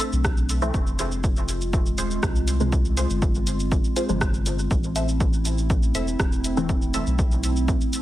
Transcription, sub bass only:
0.12 0.71 B1 loud
0.74 1.95 F1 loud
1.98 2.19 D#1 loud
2.23 3.06 C2 medium
3.10 3.81 G1 medium
4.09 4.67 G1 loud
4.71 5.91 A1 loud
5.95 6.15 E1 loud
6.20 7.03 E1 medium
7.07 7.78 B1 medium

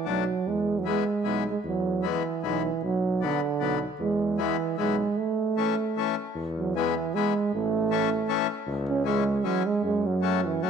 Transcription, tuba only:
0.07 0.32 B1 medium
0.46 0.97 E2 medium
1.24 1.51 B1 medium
1.64 2.16 E2 medium
2.43 2.69 B1 medium
2.82 3.33 B1 medium
3.61 3.86 B1 medium
3.99 4.50 E2 medium
4.79 5.03 B1 medium
6.35 7.12 E2 medium
7.53 8.28 A1 medium
8.67 9.42 C#2 loud
9.83 10.59 F#2 medium

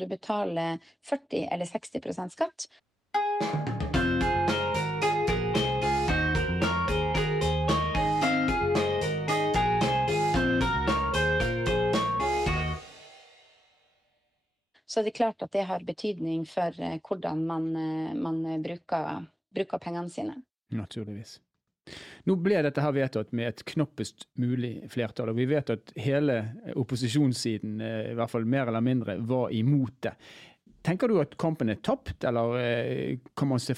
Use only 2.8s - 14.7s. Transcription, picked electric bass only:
3.94 4.28 F1 medium
4.34 4.69 F#1 medium
4.74 5.20 G#1 medium
5.28 5.51 A#1 medium
5.55 5.78 C2 medium
5.82 6.04 C#2 medium
6.08 6.42 D#2 medium
6.48 6.82 F2 medium
6.88 7.11 D#2 medium
7.15 7.38 D#3 medium
7.41 7.87 D#2 medium
7.95 8.52 G#1 medium
8.61 8.95 F#1 medium
9.01 9.47 G#1 medium
9.55 9.77 A#1 medium
9.81 10.04 C2 medium
10.08 10.30 G#1 medium
10.34 10.68 A#1 medium
10.74 11.08 C#2 medium
11.14 11.36 D#2 medium
11.40 11.63 A#2 medium
11.66 12.20 A#1 medium
12.20 12.42 C#2 medium
12.47 12.71 D#2 medium

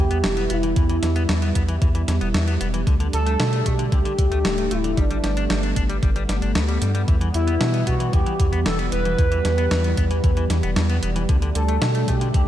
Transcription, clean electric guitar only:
0.11 0.17 B3 medium
0.24 0.34 E3 medium
0.37 0.43 B3 medium
0.50 0.57 B3 medium
0.63 0.70 E3 loud
0.76 0.83 E3 medium
0.90 0.96 E3 loud
1.03 1.09 E3 medium
1.16 1.22 B3 loud
1.29 1.39 E3 medium
1.42 1.49 B3 medium
1.55 1.62 B3 medium
1.69 1.75 E3 loud
1.82 1.88 E3 medium
1.95 2.01 E3 loud
2.08 2.15 E3 medium
2.21 2.28 B3 loud
2.34 2.44 E3 medium
2.47 2.54 B3 medium
2.61 2.67 B3 medium
2.74 2.80 E3 loud
2.87 2.94 D3 medium
3.00 3.07 D3 medium
3.13 3.20 D3 medium
3.26 3.33 A3 loud
3.40 3.49 D3 medium
3.53 3.59 A3 medium
3.66 3.72 A3 medium
3.79 3.86 D3 loud
3.92 3.99 D3 medium
4.05 4.12 D3 loud
4.19 4.25 D3 medium
4.32 4.38 A3 medium
4.45 4.55 D3 medium
4.58 4.65 A3 medium
4.71 4.78 A3 medium
4.84 4.91 D3 loud
4.97 5.04 G3 medium
5.11 5.17 G3 medium
5.24 5.30 G3 medium
5.37 5.44 D4 loud
5.50 5.60 G3 medium
5.63 5.70 D4 medium
5.76 5.83 D4 medium
5.89 5.96 G3 loud
6.03 6.09 G3 medium
6.16 6.22 G3 loud
6.29 6.36 G3 medium
6.42 6.52 D4 medium
6.55 6.62 B3 medium
6.68 6.78 G3 loud
6.81 6.91 G3 medium
6.95 7.01 G3 loud
7.08 7.14 E3 medium
7.21 7.28 E3 medium
7.34 7.41 E3 medium
7.47 7.54 B3 loud
7.60 7.70 E3 medium
7.74 7.80 B3 medium
7.87 7.93 B3 medium
8.00 8.07 E3 loud
8.13 8.20 E3 medium
8.26 8.33 E3 medium
8.39 8.46 E3 medium
8.52 8.59 B3 medium
8.66 8.76 E3 medium
8.79 8.85 B3 medium
8.92 8.99 B3 medium
9.05 9.12 E3 loud
9.18 9.25 E3 medium
9.32 9.38 E3 loud
9.45 9.51 E3 medium
9.58 9.65 B3 loud
9.71 9.81 E3 medium
9.84 9.91 B3 medium
9.98 10.04 B3 medium
10.11 10.17 E3 loud
10.24 10.30 E3 medium
10.37 10.44 E3 loud
10.50 10.57 E3 medium
10.63 10.70 B3 loud
10.76 10.86 E3 medium
10.90 10.96 B3 medium
11.03 11.09 B3 medium
11.16 11.22 E3 loud
11.29 11.36 D3 medium
11.42 11.49 D3 loud
11.55 11.62 D3 medium
11.68 11.75 A3 loud
11.82 11.92 D3 medium
11.95 12.01 A3 medium
12.08 12.15 A3 medium
12.21 12.28 D3 loud
12.34 12.41 D3 medium

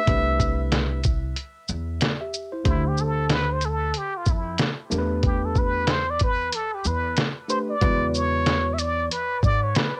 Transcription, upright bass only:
0.08 1.33 C2 loud
1.69 1.99 E2 medium
2.66 3.91 D2 loud
4.27 4.56 F2 medium
4.92 6.49 E2 medium
6.85 7.15 E2 medium
7.82 9.07 E2 loud
9.43 9.73 G#2 medium

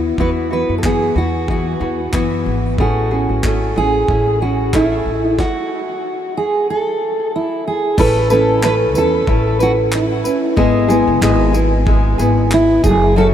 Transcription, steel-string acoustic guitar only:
0.21 0.29 B4 medium
0.53 0.76 B4 medium
0.78 0.84 A4 medium
0.85 1.17 G#4 medium
1.18 1.50 F#4 medium
1.51 2.43 F#4 medium
2.81 3.77 F#4 medium
3.78 4.38 G#4 medium
4.42 4.75 F#4 medium
4.75 5.21 E4 medium
5.40 6.37 F#4 medium
6.37 6.70 G#4 medium
6.70 7.30 A4 medium
7.36 7.65 E4 medium
7.68 7.97 G#4 medium
8.00 8.32 A4 loud
8.33 8.62 A4 loud
8.65 8.74 B4 loud
8.98 9.57 A4 loud
9.63 9.71 F#4 medium
9.95 10.41 E4 medium
12.54 12.85 E4 medium
12.85 13.18 G#4 loud
13.18 13.27 A4 loud

